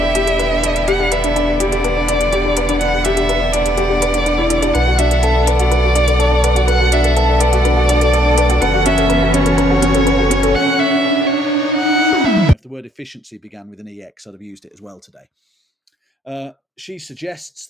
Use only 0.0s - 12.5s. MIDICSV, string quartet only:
0, 0, Header, 1, 2, 480
1, 0, Start_track
1, 0, Tempo, 483871
1, 870, Time_signature, 4, 2, 24, 8
1, 12437, End_track
2, 0, Start_track
2, 0, Title_t, "String quartet"
2, 0, Program_c, 0, 48
2, 0, Note_on_c, 0, 50, 57
2, 0, Note_on_c, 0, 59, 52
2, 0, Note_on_c, 0, 64, 65
2, 0, Note_on_c, 0, 67, 67
2, 1636, Note_on_c, 0, 78, 73
2, 1773, Note_off_c, 0, 67, 0
2, 5584, Note_off_c, 0, 64, 0
2, 6433, Note_on_c, 0, 69, 70
2, 8549, Note_off_c, 0, 50, 0
2, 8552, Note_on_c, 0, 52, 83
2, 8666, Note_on_c, 0, 61, 74
2, 9970, Note_off_c, 0, 59, 0
2, 10467, Note_off_c, 0, 69, 0
2, 10469, Note_off_c, 0, 61, 0
2, 10471, Note_off_c, 0, 52, 0
2, 10473, Note_off_c, 0, 78, 0
2, 12437, End_track
0, 0, End_of_file